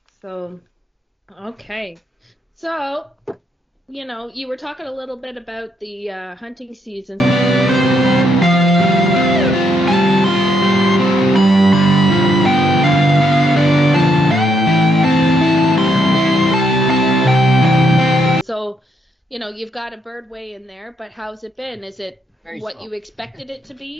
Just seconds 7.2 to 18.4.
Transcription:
Already playing: overdriven electric guitar C3 G3, lead electric guitar D5
7.30 overdriven electric guitar B3
7.67 overdriven electric guitar C3, lead electric guitar C5
8.04 overdriven electric guitar G3
8.41 overdriven electric guitar F3, lead electric guitar F5
8.79 overdriven electric guitar G3
9.15 overdriven electric guitar C4
9.53 overdriven electric guitar F4
9.88 overdriven electric guitar G3, lead electric guitar A5
10.24 overdriven electric guitar F4, lead electric guitar C6
10.62 overdriven electric guitar G3
10.99 overdriven electric guitar C4
11.35 overdriven electric guitar G2, lead electric guitar B5
11.73 overdriven electric guitar D3, lead electric guitar B5
12.10 overdriven electric guitar F3
12.46 overdriven electric guitar B3, lead electric guitar G5
12.83 overdriven electric guitar D3, lead electric guitar F5
13.20 overdriven electric guitar B3
13.56 overdriven electric guitar D3, lead electric guitar D5
13.94 overdriven electric guitar F3, lead electric guitar A5
14.30 overdriven electric guitar A2, lead electric guitar G5
14.67 overdriven electric guitar E3
15.04 overdriven electric guitar C4, lead electric guitar A5
15.41 overdriven electric guitar E4
15.77 overdriven electric guitar G3, lead electric guitar C6
16.15 overdriven electric guitar E4
16.51 overdriven electric guitar G3, lead electric guitar A5
16.88 overdriven electric guitar C4, lead electric guitar A5
17.25 overdriven electric guitar C3, lead electric guitar G5
17.61 overdriven electric guitar E3, lead electric guitar G5
17.98 overdriven electric guitar C4
18.36 overdriven electric guitar E4

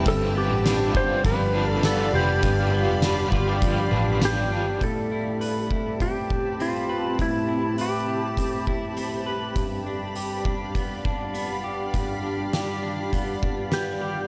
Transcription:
Already playing: clean electric guitar G3 C4 E4 B4
0.05 picked electric bass G1, clean electric guitar G2, overdriven electric guitar G3 D4 F4 B4, ambient pad G4 D5 F5 B5, electric slide guitar A4, kick, closed hi-hat
0.34 clean electric guitar B3, overdriven electric guitar D4 F4 B4, electric slide guitar G4
0.50 picked electric bass A1
0.64 overdriven electric guitar G3 D4 F4 B4, clean electric guitar D4, snare, closed hi-hat, tambourine
0.94 picked electric bass G1, overdriven electric guitar D4 F4 B4, clean electric guitar G4, electric slide guitar C5, kick
1.24 picked electric bass G1, clean electric guitar F3, overdriven electric guitar G3 D4 F4 B4, electric slide guitar B4, kick, closed hi-hat
1.54 clean electric guitar D4, overdriven electric guitar D4 F4 B4
1.73 electric slide guitar A4
1.83 overdriven electric guitar G3 D4 F4 B4, clean electric guitar B3, electric slide guitar A4, snare, closed hi-hat, tambourine
2.13 picked electric bass F1, clean electric guitar C4, overdriven electric guitar D4 F4 B4, electric slide guitar G4
2.29 clean electric guitar D4
2.43 picked electric bass G1, clean electric guitar G2, overdriven electric guitar G3 D4 F4 B4, kick, closed hi-hat
2.72 clean electric guitar B3, overdriven electric guitar D4 F4 B4
2.88 picked electric bass F1
3.02 overdriven electric guitar G3 D4 F4 B4, clean electric guitar D4, snare, closed hi-hat, tambourine
3.31 picked electric bass G1, overdriven electric guitar D4 F4 B4, clean electric guitar F4, kick
3.48 clean electric guitar G4
3.61 clean electric guitar F3, overdriven electric guitar G3 D4 F4 B4, kick, closed hi-hat
3.91 picked electric bass A1, clean electric guitar D4, overdriven electric guitar D4 F4 B4
4.21 overdriven electric guitar G3 D4 F4 B4, clean electric guitar B3, snare, closed hi-hat, tambourine
4.25 electric slide guitar G4
4.50 picked electric bass G1, clean electric guitar D4, overdriven electric guitar D4 F4 B4
4.81 clean electric guitar A2, ambient pad C4 G4 A5 B5, electric slide guitar A4, kick, closed hi-hat
5.12 clean electric guitar E4
5.41 clean electric guitar B4, closed hi-hat
5.71 clean electric guitar E4, kick
6.00 clean electric guitar C4, electric slide guitar G4, kick, closed hi-hat
6.30 kick
6.60 clean electric guitar C4, electric slide guitar F4, closed hi-hat
6.89 clean electric guitar B4
7.19 clean electric guitar A2, electric slide guitar E4, kick, closed hi-hat
7.48 clean electric guitar E4
7.78 electric slide guitar G4, clean electric guitar B4, closed hi-hat
8.08 clean electric guitar E4
8.37 clean electric guitar C4, kick, closed hi-hat
8.67 clean electric guitar E4, kick
8.97 clean electric guitar C4, closed hi-hat
9.26 clean electric guitar B4
9.56 clean electric guitar G2, ambient pad D5 F5, kick, closed hi-hat
9.86 clean electric guitar D4
10.15 clean electric guitar G4, closed hi-hat
10.45 clean electric guitar D4, kick
10.75 clean electric guitar B3, kick, closed hi-hat
11.05 clean electric guitar D4, kick
11.34 clean electric guitar B3, closed hi-hat
11.64 clean electric guitar G4
11.94 clean electric guitar G2, kick, closed hi-hat
12.23 clean electric guitar D4
12.53 clean electric guitar G4, snare, closed hi-hat
12.83 clean electric guitar D4
13.13 clean electric guitar B3, kick, closed hi-hat
13.43 clean electric guitar D4, kick
13.72 clean electric guitar B3, electric slide guitar G4, snare, closed hi-hat
14.02 clean electric guitar G4

